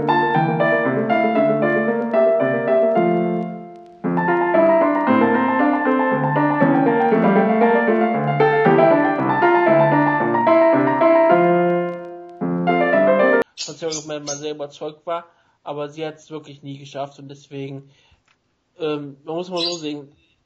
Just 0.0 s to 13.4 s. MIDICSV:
0, 0, Header, 1, 2, 480
1, 0, Start_track
1, 0, Key_signature, -1, "major"
1, 0, Tempo, 512821
1, 803, Time_signature, 2, 2, 24, 8
1, 2255, Tempo, 532387
1, 4655, Tempo, 511945
1, 9455, Tempo, 552486
1, 11375, Tempo, 520833
1, 12315, End_track
2, 0, Start_track
2, 0, Title_t, "Grand piano"
2, 0, Program_c, 0, 0
2, 0, Note_on_c, 0, 58, 40
2, 80, Note_on_c, 0, 81, 71
2, 88, Note_on_c, 0, 65, 41
2, 96, Note_off_c, 0, 58, 0
2, 211, Note_on_c, 0, 58, 36
2, 214, Note_off_c, 0, 65, 0
2, 322, Note_off_c, 0, 81, 0
2, 323, Note_on_c, 0, 79, 60
2, 329, Note_off_c, 0, 58, 0
2, 332, Note_on_c, 0, 52, 48
2, 445, Note_off_c, 0, 52, 0
2, 449, Note_on_c, 0, 58, 40
2, 467, Note_off_c, 0, 79, 0
2, 560, Note_on_c, 0, 74, 63
2, 562, Note_on_c, 0, 64, 42
2, 573, Note_off_c, 0, 58, 0
2, 674, Note_on_c, 0, 58, 37
2, 688, Note_off_c, 0, 64, 0
2, 795, Note_on_c, 0, 48, 52
2, 798, Note_off_c, 0, 58, 0
2, 800, Note_off_c, 0, 74, 0
2, 901, Note_on_c, 0, 57, 42
2, 914, Note_off_c, 0, 48, 0
2, 1025, Note_on_c, 0, 77, 68
2, 1035, Note_on_c, 0, 64, 41
2, 1036, Note_off_c, 0, 57, 0
2, 1151, Note_on_c, 0, 57, 35
2, 1163, Note_off_c, 0, 64, 0
2, 1267, Note_on_c, 0, 76, 58
2, 1272, Note_off_c, 0, 77, 0
2, 1272, Note_on_c, 0, 50, 49
2, 1276, Note_off_c, 0, 57, 0
2, 1393, Note_off_c, 0, 50, 0
2, 1395, Note_on_c, 0, 57, 38
2, 1515, Note_off_c, 0, 76, 0
2, 1516, Note_on_c, 0, 74, 56
2, 1521, Note_on_c, 0, 65, 37
2, 1525, Note_off_c, 0, 57, 0
2, 1640, Note_on_c, 0, 57, 36
2, 1650, Note_off_c, 0, 65, 0
2, 1757, Note_on_c, 0, 58, 46
2, 1763, Note_off_c, 0, 74, 0
2, 1764, Note_off_c, 0, 57, 0
2, 1865, Note_off_c, 0, 58, 0
2, 1879, Note_on_c, 0, 58, 37
2, 1998, Note_on_c, 0, 76, 65
2, 2006, Note_on_c, 0, 67, 35
2, 2011, Note_off_c, 0, 58, 0
2, 2115, Note_on_c, 0, 58, 32
2, 2136, Note_off_c, 0, 67, 0
2, 2244, Note_on_c, 0, 74, 47
2, 2247, Note_off_c, 0, 58, 0
2, 2249, Note_off_c, 0, 76, 0
2, 2249, Note_on_c, 0, 48, 40
2, 2366, Note_on_c, 0, 58, 34
2, 2369, Note_off_c, 0, 48, 0
2, 2493, Note_off_c, 0, 74, 0
2, 2495, Note_on_c, 0, 67, 32
2, 2495, Note_on_c, 0, 76, 57
2, 2500, Note_off_c, 0, 58, 0
2, 2627, Note_off_c, 0, 67, 0
2, 2627, Note_on_c, 0, 58, 32
2, 2720, Note_off_c, 0, 76, 0
2, 2744, Note_on_c, 0, 77, 54
2, 2745, Note_on_c, 0, 57, 29
2, 2748, Note_on_c, 0, 65, 29
2, 2749, Note_off_c, 0, 58, 0
2, 2751, Note_on_c, 0, 53, 35
2, 3091, Note_off_c, 0, 53, 0
2, 3136, Note_off_c, 0, 57, 0
2, 3138, Note_off_c, 0, 65, 0
2, 3197, Note_off_c, 0, 77, 0
2, 3724, Note_on_c, 0, 41, 44
2, 3834, Note_off_c, 0, 41, 0
2, 3844, Note_on_c, 0, 81, 41
2, 3939, Note_on_c, 0, 65, 65
2, 3944, Note_on_c, 0, 82, 30
2, 3962, Note_off_c, 0, 81, 0
2, 4058, Note_on_c, 0, 81, 35
2, 4066, Note_off_c, 0, 82, 0
2, 4175, Note_on_c, 0, 64, 66
2, 4180, Note_on_c, 0, 43, 45
2, 4182, Note_off_c, 0, 65, 0
2, 4182, Note_off_c, 0, 81, 0
2, 4298, Note_off_c, 0, 43, 0
2, 4311, Note_on_c, 0, 82, 37
2, 4417, Note_off_c, 0, 64, 0
2, 4420, Note_on_c, 0, 62, 65
2, 4425, Note_on_c, 0, 84, 33
2, 4431, Note_off_c, 0, 82, 0
2, 4540, Note_off_c, 0, 84, 0
2, 4549, Note_on_c, 0, 82, 39
2, 4631, Note_off_c, 0, 62, 0
2, 4652, Note_on_c, 0, 60, 71
2, 4661, Note_off_c, 0, 82, 0
2, 4664, Note_on_c, 0, 45, 48
2, 4775, Note_off_c, 0, 60, 0
2, 4777, Note_off_c, 0, 45, 0
2, 4782, Note_on_c, 0, 58, 63
2, 4788, Note_on_c, 0, 81, 41
2, 4900, Note_off_c, 0, 58, 0
2, 4909, Note_off_c, 0, 81, 0
2, 4909, Note_on_c, 0, 60, 64
2, 4918, Note_on_c, 0, 82, 34
2, 5028, Note_off_c, 0, 82, 0
2, 5040, Note_on_c, 0, 81, 38
2, 5121, Note_off_c, 0, 60, 0
2, 5144, Note_on_c, 0, 62, 65
2, 5154, Note_on_c, 0, 77, 42
2, 5156, Note_off_c, 0, 81, 0
2, 5273, Note_off_c, 0, 77, 0
2, 5275, Note_on_c, 0, 81, 39
2, 5287, Note_off_c, 0, 62, 0
2, 5388, Note_on_c, 0, 60, 60
2, 5393, Note_off_c, 0, 81, 0
2, 5397, Note_on_c, 0, 69, 37
2, 5514, Note_off_c, 0, 69, 0
2, 5519, Note_on_c, 0, 81, 40
2, 5624, Note_off_c, 0, 60, 0
2, 5629, Note_off_c, 0, 81, 0
2, 5629, Note_on_c, 0, 38, 48
2, 5740, Note_off_c, 0, 38, 0
2, 5746, Note_on_c, 0, 81, 39
2, 5860, Note_on_c, 0, 62, 72
2, 5864, Note_on_c, 0, 82, 35
2, 5867, Note_off_c, 0, 81, 0
2, 5979, Note_off_c, 0, 82, 0
2, 5999, Note_on_c, 0, 81, 40
2, 6071, Note_off_c, 0, 62, 0
2, 6093, Note_on_c, 0, 61, 73
2, 6102, Note_on_c, 0, 40, 51
2, 6105, Note_off_c, 0, 81, 0
2, 6211, Note_off_c, 0, 40, 0
2, 6225, Note_on_c, 0, 79, 42
2, 6305, Note_off_c, 0, 61, 0
2, 6332, Note_on_c, 0, 58, 71
2, 6337, Note_on_c, 0, 81, 36
2, 6342, Note_off_c, 0, 79, 0
2, 6451, Note_off_c, 0, 81, 0
2, 6465, Note_on_c, 0, 79, 43
2, 6544, Note_off_c, 0, 58, 0
2, 6569, Note_on_c, 0, 57, 72
2, 6575, Note_off_c, 0, 79, 0
2, 6575, Note_on_c, 0, 41, 53
2, 6685, Note_on_c, 0, 55, 67
2, 6685, Note_on_c, 0, 77, 46
2, 6687, Note_off_c, 0, 41, 0
2, 6687, Note_off_c, 0, 57, 0
2, 6797, Note_on_c, 0, 57, 73
2, 6803, Note_on_c, 0, 79, 39
2, 6805, Note_off_c, 0, 55, 0
2, 6811, Note_off_c, 0, 77, 0
2, 6921, Note_on_c, 0, 77, 45
2, 6925, Note_off_c, 0, 79, 0
2, 7018, Note_off_c, 0, 57, 0
2, 7035, Note_on_c, 0, 58, 79
2, 7044, Note_on_c, 0, 81, 47
2, 7050, Note_off_c, 0, 77, 0
2, 7166, Note_on_c, 0, 74, 49
2, 7172, Note_off_c, 0, 81, 0
2, 7183, Note_off_c, 0, 58, 0
2, 7281, Note_on_c, 0, 57, 68
2, 7292, Note_on_c, 0, 65, 46
2, 7293, Note_off_c, 0, 74, 0
2, 7411, Note_on_c, 0, 77, 48
2, 7416, Note_off_c, 0, 65, 0
2, 7427, Note_off_c, 0, 57, 0
2, 7529, Note_off_c, 0, 77, 0
2, 7531, Note_on_c, 0, 38, 57
2, 7646, Note_off_c, 0, 38, 0
2, 7658, Note_on_c, 0, 77, 51
2, 7775, Note_on_c, 0, 69, 89
2, 7779, Note_off_c, 0, 77, 0
2, 7781, Note_on_c, 0, 79, 41
2, 7888, Note_on_c, 0, 77, 46
2, 7894, Note_off_c, 0, 79, 0
2, 7988, Note_off_c, 0, 69, 0
2, 8008, Note_off_c, 0, 77, 0
2, 8009, Note_on_c, 0, 67, 81
2, 8017, Note_on_c, 0, 40, 59
2, 8129, Note_off_c, 0, 40, 0
2, 8129, Note_off_c, 0, 67, 0
2, 8135, Note_on_c, 0, 64, 85
2, 8137, Note_on_c, 0, 79, 53
2, 8250, Note_on_c, 0, 62, 70
2, 8252, Note_off_c, 0, 64, 0
2, 8256, Note_on_c, 0, 81, 43
2, 8259, Note_off_c, 0, 79, 0
2, 8373, Note_off_c, 0, 81, 0
2, 8383, Note_on_c, 0, 79, 53
2, 8490, Note_off_c, 0, 62, 0
2, 8496, Note_off_c, 0, 79, 0
2, 8510, Note_on_c, 0, 36, 61
2, 8612, Note_on_c, 0, 81, 54
2, 8615, Note_off_c, 0, 36, 0
2, 8730, Note_on_c, 0, 65, 86
2, 8735, Note_off_c, 0, 81, 0
2, 8740, Note_on_c, 0, 82, 44
2, 8849, Note_on_c, 0, 81, 51
2, 8853, Note_off_c, 0, 82, 0
2, 8944, Note_off_c, 0, 65, 0
2, 8961, Note_on_c, 0, 64, 73
2, 8968, Note_off_c, 0, 81, 0
2, 8969, Note_on_c, 0, 38, 59
2, 9083, Note_on_c, 0, 81, 52
2, 9086, Note_off_c, 0, 38, 0
2, 9109, Note_off_c, 0, 64, 0
2, 9197, Note_on_c, 0, 62, 74
2, 9209, Note_on_c, 0, 82, 45
2, 9214, Note_off_c, 0, 81, 0
2, 9333, Note_off_c, 0, 82, 0
2, 9337, Note_on_c, 0, 81, 52
2, 9425, Note_off_c, 0, 62, 0
2, 9458, Note_off_c, 0, 81, 0
2, 9463, Note_on_c, 0, 46, 64
2, 9572, Note_off_c, 0, 46, 0
2, 9587, Note_on_c, 0, 82, 52
2, 9695, Note_on_c, 0, 64, 83
2, 9701, Note_off_c, 0, 82, 0
2, 9701, Note_on_c, 0, 84, 43
2, 9811, Note_off_c, 0, 84, 0
2, 9823, Note_on_c, 0, 82, 48
2, 9902, Note_off_c, 0, 64, 0
2, 9920, Note_on_c, 0, 62, 65
2, 9926, Note_on_c, 0, 48, 61
2, 9931, Note_off_c, 0, 82, 0
2, 10040, Note_off_c, 0, 48, 0
2, 10044, Note_on_c, 0, 82, 50
2, 10137, Note_off_c, 0, 62, 0
2, 10166, Note_on_c, 0, 64, 78
2, 10169, Note_off_c, 0, 82, 0
2, 10173, Note_on_c, 0, 84, 40
2, 10289, Note_on_c, 0, 82, 46
2, 10290, Note_off_c, 0, 84, 0
2, 10410, Note_off_c, 0, 64, 0
2, 10411, Note_off_c, 0, 82, 0
2, 10414, Note_on_c, 0, 65, 74
2, 10420, Note_on_c, 0, 72, 39
2, 10425, Note_on_c, 0, 53, 52
2, 10427, Note_on_c, 0, 77, 40
2, 10765, Note_off_c, 0, 53, 0
2, 10811, Note_off_c, 0, 72, 0
2, 10814, Note_off_c, 0, 77, 0
2, 10905, Note_off_c, 0, 65, 0
2, 11383, Note_on_c, 0, 41, 40
2, 11615, Note_off_c, 0, 41, 0
2, 11623, Note_on_c, 0, 77, 64
2, 11633, Note_on_c, 0, 60, 31
2, 11640, Note_on_c, 0, 65, 33
2, 11640, Note_on_c, 0, 69, 35
2, 11741, Note_off_c, 0, 77, 0
2, 11749, Note_on_c, 0, 74, 56
2, 11801, Note_off_c, 0, 60, 0
2, 11805, Note_off_c, 0, 65, 0
2, 11806, Note_off_c, 0, 69, 0
2, 11859, Note_on_c, 0, 76, 62
2, 11864, Note_off_c, 0, 74, 0
2, 11865, Note_on_c, 0, 43, 42
2, 11979, Note_off_c, 0, 76, 0
2, 11993, Note_on_c, 0, 72, 58
2, 12094, Note_off_c, 0, 43, 0
2, 12104, Note_on_c, 0, 74, 63
2, 12105, Note_off_c, 0, 72, 0
2, 12113, Note_on_c, 0, 58, 34
2, 12116, Note_on_c, 0, 60, 33
2, 12122, Note_on_c, 0, 67, 35
2, 12220, Note_off_c, 0, 74, 0
2, 12229, Note_on_c, 0, 70, 58
2, 12280, Note_off_c, 0, 58, 0
2, 12282, Note_off_c, 0, 60, 0
2, 12285, Note_off_c, 0, 67, 0
2, 12315, Note_off_c, 0, 70, 0
2, 12315, End_track
0, 0, End_of_file